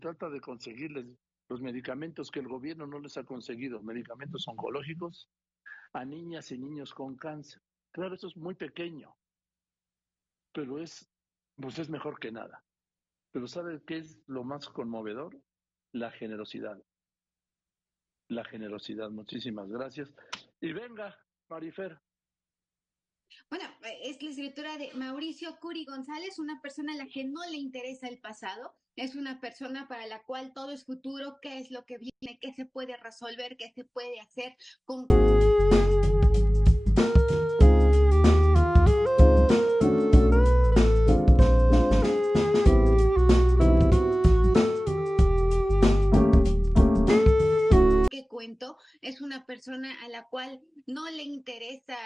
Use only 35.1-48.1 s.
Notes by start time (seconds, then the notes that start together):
Already playing: A#3 C4 G#4
35.10 G#1 D#4 F#4
35.27 maracas
35.41 closed hi-hat, maracas
35.58 F#1, maracas
35.71 snare, closed hi-hat, maracas
35.91 maracas
36.03 closed hi-hat, low conga, maracas
36.23 G#1, kick, maracas
36.34 closed hi-hat, high conga, maracas
36.55 maracas
36.65 kick, closed hi-hat, maracas
36.85 G#1, high conga, maracas
36.96 A#4, snare, closed hi-hat, maracas
37.15 kick, maracas
37.28 snare, closed hi-hat, low conga, maracas
37.49 maracas
37.59 C#2 G#3 C4 D#4 F4 G#4, kick, closed hi-hat, maracas
37.80 maracas
37.93 closed hi-hat, maracas
38.11 D#2 G4, closed hi-hat, maracas
38.24 snare, closed hi-hat, maracas
38.43 maracas
38.55 F4, closed hi-hat, low conga, maracas
38.75 D#2, kick, maracas
38.86 G#4, kick, closed hi-hat, high conga, maracas
39.06 C5, maracas
39.17 C#2 G#3 C4 D#4 F4, kick, closed hi-hat, maracas
39.37 high conga, maracas
39.49 A#4, snare, closed hi-hat, maracas
39.69 maracas
39.80 A3 C#4 D4 F#4 A4, closed hi-hat, low conga, maracas
40.00 maracas
40.12 B1 A3 C#4 D4 F#4, kick, closed hi-hat, maracas
40.32 B4, maracas
40.45 closed hi-hat, maracas
40.64 A1, maracas
40.72 B4
40.76 A4, snare, closed hi-hat, maracas
40.96 maracas
41.06 G#3 C4 D4 F4, closed hi-hat, low conga, maracas
41.28 B1, kick, maracas
41.39 A#1 C5, kick, snare, high conga, maracas
41.59 maracas
41.69 G#3 C4 D4 F4, snare, maracas
41.90 G#1, snare, high conga, maracas
42.03 G#4, snare, maracas
42.23 maracas
42.35 snare, low conga, maracas
42.54 snare, maracas
42.64 A1 G3 B3 C4 E4 G4, kick, closed hi-hat, maracas
42.86 maracas
42.98 closed hi-hat, maracas
43.16 B1 F#4, maracas
43.29 snare, closed hi-hat, maracas
43.49 maracas
43.56 G3 B3 E4 F#4
43.61 C4 D#4, closed hi-hat, low conga, maracas
43.68 E4
43.81 kick, maracas
43.92 F#4, kick, closed hi-hat, high conga, maracas
44.12 maracas
44.24 A1, kick, snare, closed hi-hat, maracas
44.44 high conga, maracas
44.55 A4, snare, closed hi-hat, maracas
44.76 maracas
44.87 G4, closed hi-hat, low conga, maracas
45.06 maracas
45.19 E1, kick, closed hi-hat, maracas
45.38 maracas
45.51 closed hi-hat, maracas
45.69 G1, maracas
45.82 snare, closed hi-hat, maracas
46.02 maracas
46.12 A3 A#3 C#4 G4, closed hi-hat, low conga, maracas
46.33 E1, kick, maracas
46.45 D#1, closed hi-hat, high conga, maracas
46.64 maracas
46.75 A3 A#3 C#4 G4, kick, closed hi-hat, maracas
46.95 D#1, high conga, maracas
47.07 A4, snare, closed hi-hat, maracas
47.26 kick, maracas
47.39 open hi-hat, low conga, maracas
47.59 maracas
47.70 D1 A3 C#4 E4 F#4, kick, closed hi-hat, maracas
47.90 maracas
48.03 closed hi-hat, maracas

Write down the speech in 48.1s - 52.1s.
qué cuento. Es una persona a la cual no le interesa